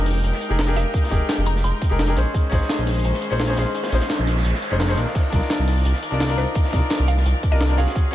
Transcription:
Already playing: analog synth bass F1, string section G#3 D#4 A#4 G5, grand piano D#4 G4 G#4 A#4
0.06 snare, closed hi-hat, open hi-hat, tambourine
0.24 analog synth bass F1, closed hi-hat
0.32 snare
0.41 closed hi-hat, tambourine
0.49 analog synth bass F1, grand piano D#4 G4 G#4 A#4
0.59 snare, closed hi-hat
0.66 grand piano D#4 G4 G#4 A#4
0.75 analog synth bass F1, grand piano D#4 G4 G#4 A#4, synth pluck F5, closed hi-hat, tambourine
0.94 kick, closed hi-hat
1.04 snare
1.09 analog synth bass F1, grand piano D#4 G4 G#4, kick, snare, closed hi-hat, tambourine
1.14 grand piano A#4
1.29 snare, closed hi-hat
1.38 analog synth bass F1
1.46 synth pluck A#5, closed hi-hat, tambourine
1.56 snare
1.64 analog synth bass F1, synth pluck C6, closed hi-hat
1.82 kick, closed hi-hat, tambourine
1.89 analog synth bass F1, grand piano D#4 G4 G#4 A#4
1.99 snare, closed hi-hat
2.07 grand piano D#4 G4 G#4 A#4
2.16 analog synth bass A#1, string section D#3 C#4 C5, grand piano C#4 D#4 G#4 C5, snare, closed hi-hat, tambourine
2.34 kick, closed hi-hat
2.49 analog synth bass A#1, grand piano C#4 D#4 G#4, kick, snare, closed hi-hat, tambourine
2.54 grand piano C5
2.61 snare
2.69 snare, closed hi-hat
2.78 analog synth bass A#1, closed hi-hat
2.87 snare, closed hi-hat, open hi-hat, tambourine
3.04 analog synth bass A#1, closed hi-hat
3.13 snare
3.22 closed hi-hat, tambourine
3.30 analog synth bass A#1, grand piano C#4 D#4 G#4 C5
3.40 snare, closed hi-hat
3.47 grand piano C#4 D#4 G#4 C5
3.56 analog synth bass A#1, grand piano C#4 D#4 G#4 C5, snare, closed hi-hat, tambourine
3.75 closed hi-hat, noise sweep
3.84 snare, closed hi-hat, tambourine
3.90 analog synth bass A#1, grand piano C#4 D#4 G#4, snare, closed hi-hat, tambourine
3.95 grand piano C5
4.01 snare, closed hi-hat, tambourine
4.09 snare, closed hi-hat
4.19 analog synth bass A#1
4.27 snare, closed hi-hat, tambourine
4.36 snare
4.45 analog synth bass A#1, closed hi-hat
4.54 snare
4.62 closed hi-hat, tambourine
4.70 analog synth bass F1, grand piano C#4 D#4 G#4 C5
4.80 snare, closed hi-hat
4.88 grand piano C#4 D#4 G#4 C5, snare
4.96 analog synth bass A#1, grand piano D4 D#4 F4 A#4, snare, closed hi-hat, tambourine
5.06 snare
5.15 string section F3 A#4 D5, kick, closed hi-hat, crash
5.30 analog synth bass C2, grand piano D4 D#4 F4, kick, snare, closed hi-hat, tambourine
5.35 grand piano A#4
5.42 snare
5.50 snare, closed hi-hat
5.59 analog synth bass C2, closed hi-hat
5.68 snare, closed hi-hat, open hi-hat, tambourine
5.85 analog synth bass C2, closed hi-hat
5.94 snare
6.03 closed hi-hat, tambourine
6.11 analog synth bass C2, grand piano D4 D#4 F4 A#4
6.20 snare, closed hi-hat
6.28 grand piano D4 D#4 F4 A#4
6.37 analog synth bass C2, grand piano D4 D#4 F4 A#4, synth pluck C5, closed hi-hat, open hi-hat, tambourine
6.55 kick, closed hi-hat
6.64 snare
6.70 analog synth bass C2, grand piano D4 D#4 F4, kick, snare, closed hi-hat, tambourine
6.75 grand piano A#4
6.90 snare, closed hi-hat
6.99 analog synth bass C2
7.07 synth pluck F5, closed hi-hat, tambourine
7.17 snare
7.26 analog synth bass C2, closed hi-hat
7.43 kick, closed hi-hat, tambourine
7.51 analog synth bass C2, grand piano D4 D#4 F4 A#4, synth pluck D#5
7.61 snare, closed hi-hat
7.68 grand piano D4 D#4 F4 A#4
7.77 analog synth bass C2, grand piano C#4 F4 F#4 G#4, synth pluck F5, snare, closed hi-hat, open hi-hat, tambourine
7.87 snare
7.96 string section F#3 C#4 G#4 F5, kick, closed hi-hat
8.11 grand piano C#4

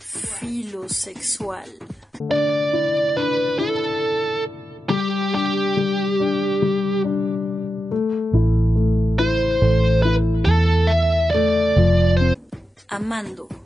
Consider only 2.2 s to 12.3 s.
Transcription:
Already playing: grand piano D3 A3
2.29 grand piano D4, lead electric guitar D5
2.73 grand piano E4
3.16 grand piano D4, lead electric guitar B4
3.59 grand piano E4, lead electric guitar A4
4.90 grand piano G3, lead electric guitar G4
5.34 grand piano D4, lead electric guitar G4
5.77 grand piano G3
6.20 grand piano D4
6.62 grand piano G3
7.04 grand piano D4
7.91 grand piano A3
8.33 fingered electric bass A1, grand piano E4
8.76 grand piano A3
9.19 grand piano E4, lead electric guitar C5
9.62 fingered electric bass A1, grand piano A3
10.02 grand piano E4, lead electric guitar B4
10.45 fingered electric bass E2, lead electric guitar A4
10.87 lead electric guitar E5
11.30 grand piano A3, lead electric guitar D5
11.76 fingered electric bass F1, grand piano F3
12.17 grand piano C4, lead electric guitar C5

